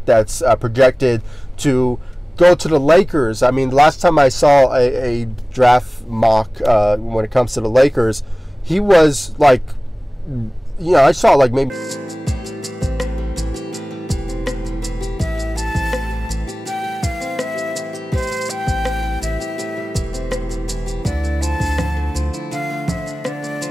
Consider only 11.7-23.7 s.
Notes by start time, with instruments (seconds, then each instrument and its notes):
Already playing: steel-string acoustic guitar A2 E3 C4 G4, flute C5
11.72 steel-string acoustic guitar G3, shaker
11.75 shaker
11.77 shaker
11.80 shaker
11.82 shaker
11.84 shaker
11.87 shaker
11.89 steel-string acoustic guitar E3, shaker
11.91 shaker
12.08 steel-string acoustic guitar G4, shaker
12.27 steel-string acoustic guitar A2 G4, kick, shaker
12.45 steel-string acoustic guitar G3, shaker
12.63 steel-string acoustic guitar E3, shaker
12.81 analog synth bass A1, steel-string acoustic guitar C4, kick, shaker
13.00 steel-string acoustic guitar A2, cross-stick, shaker
13.18 steel-string acoustic guitar G3
13.36 analog synth bass A1, steel-string acoustic guitar E3, shaker
13.54 steel-string acoustic guitar G4, shaker
13.73 steel-string acoustic guitar A2 G4, shaker
13.91 steel-string acoustic guitar G3
14.09 analog synth bass E1, steel-string acoustic guitar E3, kick, shaker
14.28 steel-string acoustic guitar C4, shaker
14.46 steel-string acoustic guitar A2, cross-stick, shaker
14.65 steel-string acoustic guitar G3, shaker
14.82 steel-string acoustic guitar E3, shaker
15.01 steel-string acoustic guitar G4, shaker
15.19 analog synth bass A1, steel-string acoustic guitar A2 G4, flute E5, kick, shaker
15.38 steel-string acoustic guitar G3, shaker
15.56 steel-string acoustic guitar E3, flute A5, shaker
15.74 analog synth bass A1, steel-string acoustic guitar C4, kick, shaker
15.92 steel-string acoustic guitar A2, cross-stick, shaker
16.11 steel-string acoustic guitar G3
16.29 analog synth bass A1, steel-string acoustic guitar E3, shaker
16.47 steel-string acoustic guitar G4, shaker
16.65 steel-string acoustic guitar A2 G4, flute G5, shaker
16.84 steel-string acoustic guitar G3
17.02 steel-string acoustic guitar E3, flute F5, kick, shaker
17.20 steel-string acoustic guitar C4, shaker
17.38 steel-string acoustic guitar A2, flute E5, cross-stick, shaker
17.56 steel-string acoustic guitar G3, shaker
17.75 steel-string acoustic guitar E3, shaker
17.93 steel-string acoustic guitar G4, shaker
18.12 steel-string acoustic guitar A2 G4, flute C5, kick, shaker
18.18 shaker
18.22 shaker
18.27 steel-string acoustic guitar G3, shaker
18.32 shaker
18.36 shaker
18.41 shaker
18.45 steel-string acoustic guitar E3, shaker
18.50 flute G5, shaker
18.66 analog synth bass A1, steel-string acoustic guitar C4, kick, shaker
18.85 steel-string acoustic guitar A2, cross-stick, shaker
19.03 steel-string acoustic guitar G3
19.21 analog synth bass A1, steel-string acoustic guitar E3, flute E5, shaker
19.40 steel-string acoustic guitar G4, shaker
19.58 steel-string acoustic guitar A2 G4, shaker
19.77 steel-string acoustic guitar G3
19.94 analog synth bass E1, steel-string acoustic guitar E3, kick, shaker
20.13 steel-string acoustic guitar C4, shaker
20.31 steel-string acoustic guitar A2, cross-stick, shaker
20.49 steel-string acoustic guitar G3, shaker
20.68 steel-string acoustic guitar E3, shaker
20.86 steel-string acoustic guitar G4, shaker
21.04 analog synth bass D2, steel-string acoustic guitar D3 E4, flute D5, kick, shaker
21.24 steel-string acoustic guitar A3, shaker
21.41 steel-string acoustic guitar F3, flute A5, shaker
21.60 analog synth bass D2, steel-string acoustic guitar D4, kick, shaker
21.64 shaker
21.66 shaker
21.68 shaker
21.71 shaker
21.73 shaker
21.75 shaker
21.77 steel-string acoustic guitar D3, cross-stick, low conga, shaker
21.79 shaker
21.97 steel-string acoustic guitar A3
22.15 analog synth bass D2, steel-string acoustic guitar F3, shaker
22.33 steel-string acoustic guitar E4, shaker
22.51 steel-string acoustic guitar D3, flute F5, shaker
22.70 steel-string acoustic guitar A3
22.88 steel-string acoustic guitar F3, flute E5, kick, low conga, shaker
23.06 steel-string acoustic guitar D4, shaker
23.24 steel-string acoustic guitar D3, flute D5, cross-stick, shaker
23.42 steel-string acoustic guitar A3, shaker
23.61 steel-string acoustic guitar F3, shaker